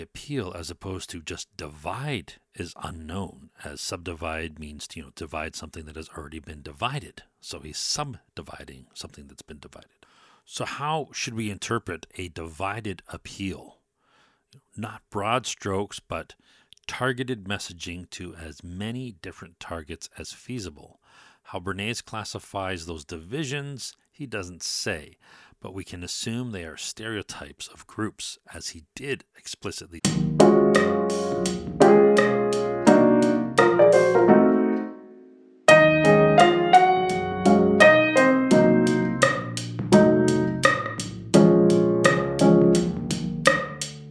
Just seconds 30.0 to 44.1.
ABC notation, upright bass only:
X:1
M:4/4
L:1/16
Q:"Swing 16ths" 1/4=85
K:Ebm
V:1 name="Upright bass" clef=bass
E,,4 G,,4 E,,3 z C,,4 | =C,,4 B,,,4 z8 | E,,4 F,,4 G,,4 C,,4 | =C,,4 B,,,4 F,,,4 =A,,,4 |
B,,,4 D,,4 E,,4 =D,,4 |]